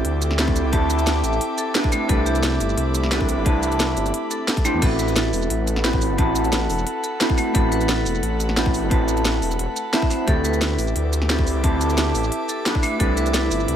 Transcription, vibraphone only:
Already playing: G4 A4
0.39 A4
0.73 A5
1.58 A4
1.92 A3
2.09 A4
2.26 G4
2.43 A4
3.12 A4
3.46 A5
4.31 A4
4.65 A3
4.82 A4
4.99 B4
5.16 A4
5.84 A4
6.18 A5
7.04 A4
7.38 A3
7.55 A4
7.72 B4
7.89 A4
8.57 A4
8.91 A5
9.76 A5
9.93 E5
10.10 C5
10.27 A4
10.44 B4
11.29 A4
11.64 A5
12.49 A4
12.83 A3
13.00 A4
13.17 B4
13.34 A4

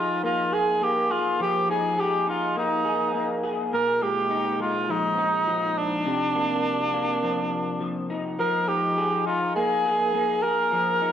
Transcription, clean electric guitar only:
Already playing: F3 D#4 G#4
0.23 A#3
0.52 G#4
0.81 A#3
1.11 G#4
1.40 F3
1.69 D#4
1.98 G#4
2.27 D#4
2.56 A#3
2.85 G#4
3.14 A#3
3.43 G#4
3.73 A#2
4.02 G#3
4.30 D#4
4.60 G#3
4.89 F3
5.18 D#4
5.48 F3
6.06 C3
6.35 A#3
6.93 A#3
7.23 F3
7.80 F3
8.10 D#4
8.39 F3
8.69 D#4
8.98 G#4
9.27 D#4
9.56 A#3
9.86 G#4
10.14 A#3
10.44 G#4
10.72 F3
11.02 D#4

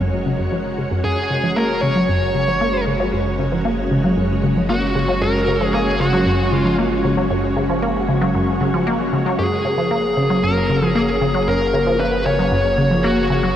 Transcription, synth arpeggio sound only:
0.00 F#2
0.26 C#3
0.39 F#2
0.52 F3
0.78 C#3
0.91 F#2
1.04 F#2
1.30 C#3
1.44 F3
1.57 A#3
1.83 C#3
1.96 F#3
2.09 F#2
2.35 C#3
2.48 F3
2.61 A#3
2.87 C#3
3.00 F#3
3.13 F#2
3.39 C#3
3.52 F3
3.65 A#3
3.91 C#3
4.04 F#3
4.17 F#2
4.43 C#3
4.56 F3
4.69 A#3
4.96 C#3
5.09 F#3
5.22 F#2
5.48 C#3
5.61 F3
5.74 A#3
6.00 C#3
6.13 F#3
6.26 F#2
6.52 C#3
6.65 F3
6.78 A#3
7.04 C#3
7.17 F#3
7.30 F#2
7.57 C#3
7.70 F3
7.83 A#3
8.09 C#3
8.22 F#3
8.35 F#2
8.61 C#3
8.74 F3
8.87 A#3
9.13 C#3
9.26 F#3
9.39 F#2
9.65 C#3
9.78 F3
9.91 A#3
10.17 C#3
10.30 F#3
10.43 F#2
10.69 C#3
10.82 F3
10.95 A#3
11.21 C#3
11.34 F#3
11.48 F#2
11.74 C#3
11.87 F3
12.00 A#3
12.26 C#3
12.39 F#3
12.52 F#2
12.78 C#3
12.91 F3
13.04 A#3
13.30 C#3
13.43 F#3

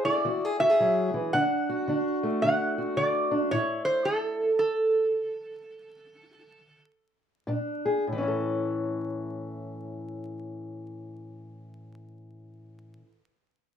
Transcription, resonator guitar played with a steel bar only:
0.05 D5
0.60 E5
1.33 F#5
2.42 F#5
2.97 D5
3.51 C#5
3.85 C5
4.05 A4
4.59 A4

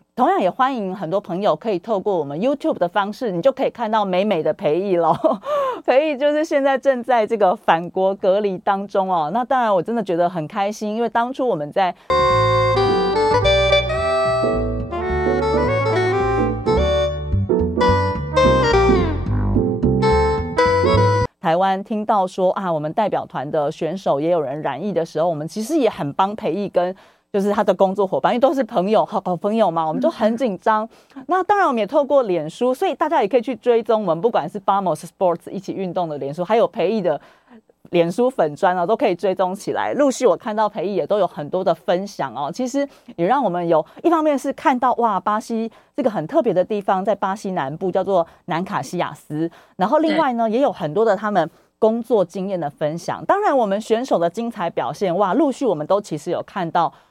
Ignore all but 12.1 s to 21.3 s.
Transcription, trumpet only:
Already playing: F#4
12.74 B3
13.13 D4
13.30 D4
13.41 G4
13.69 G4
13.86 G4
14.89 G3
14.97 A3
15.35 C#4
15.52 D4
15.65 F#4
15.80 C#4
15.88 G3 A3
16.07 C4
16.64 C4
16.75 F#4
17.77 D4
18.32 D#4
18.60 D4
18.73 A#3
20.02 C4
20.57 E4
20.85 E4
20.97 E4

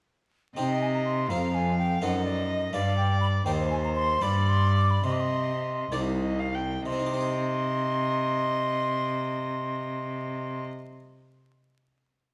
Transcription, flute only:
0.57 G5
0.82 G#5
0.94 A#5
1.05 C6
1.30 A#5
1.55 G#5
1.78 G5
2.02 F#5
2.25 D5
2.49 D#5
2.73 F5
2.97 G5
3.21 B5
3.45 G5
3.71 G#5
3.84 A#5
3.96 C6
4.22 B5
4.49 C6
4.76 D6
4.90 B5
5.04 C6
5.12 D6
5.20 C6
6.86 C6

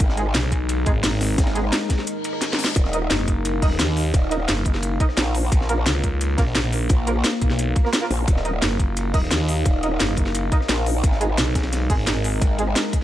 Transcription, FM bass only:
0.35 B1
0.86 G#1
1.04 G#1
3.10 F#1
3.62 D#1
3.79 D#2
4.48 F#1
5.86 C#2
6.38 A#1
6.55 A#1
7.42 B1
8.62 F#1
9.14 D#1
9.31 D#2
10.00 F#1
11.38 B1
11.90 G#1
12.07 G#1

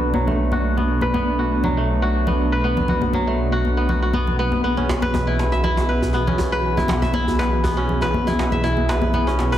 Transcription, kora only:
Already playing: F#3 A3 B3 F#4 B4
0.14 F#3
0.27 A3
0.52 F#4
0.77 B3
1.02 B4
1.14 B3
1.39 F#4
1.64 F#3
1.77 A3
2.02 F#4
2.27 B3
2.52 B4
2.64 B3
2.89 F#4
3.14 F#3
3.27 A3
3.52 F#4
3.77 B3
3.89 F#4
4.02 F#4
4.14 B3
4.39 B3
4.64 B3
4.77 C#4
5.02 B4
5.27 E4
5.52 E5
5.64 E4
5.89 B4
6.14 B3
6.27 C#4
6.52 B4
6.77 E4
7.02 E5
7.14 E4
7.39 B4
7.64 B3
7.77 C#4
8.02 B4
8.27 E4
8.52 E5
8.64 E4
8.89 B4
9.14 B3
9.27 C#4
9.52 B4

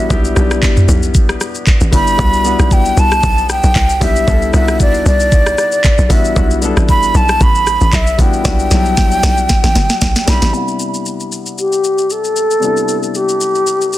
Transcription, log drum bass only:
0.10 B1
0.36 B1
0.89 B1
1.81 A1
1.93 G1
2.19 C2
2.59 B1
2.97 C2
3.23 B1
3.64 B1
3.76 C2
4.01 B1
4.28 C2
4.54 C2
5.06 C2
5.99 B1
6.10 A1
6.36 B1
6.77 A1
7.15 B1
7.41 A1
7.81 A1
7.93 B1
8.19 A1
8.45 B1
8.71 B1
9.23 B1
9.64 A1
9.75 G1
10.02 B1
10.28 B1
10.42 A1

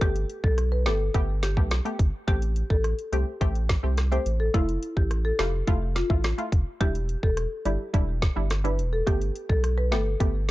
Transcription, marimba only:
0.01 G4
0.44 A4
0.72 B4
0.86 A4
1.43 G4
2.28 G4
2.70 A4
3.13 G4
4.12 C5
4.40 A4
4.54 E4
4.97 G4
5.25 A4
5.39 G4
5.96 F4
6.81 G4
7.23 A4
7.66 G4
8.65 B4
8.93 A4
9.07 G4
9.49 A4
9.78 B4
9.92 A4

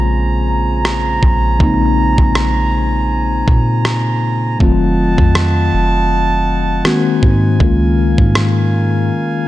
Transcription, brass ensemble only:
Already playing: C#3 C5 G#5 A#5
4.60 F4 D#5 F#5 A5
6.85 D#4 C5 G#5
7.61 C#3 A#4 F5

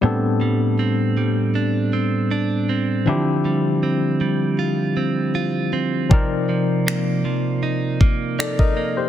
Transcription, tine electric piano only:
0.01 G3 B3 C4 D4 A4
3.05 E3 C4 D4 E4 G4
3.12 F3
6.09 F3 C4 D#4 D5
6.13 A#4
8.39 A4 D5
8.59 A#4 D#5
8.97 G4 C5

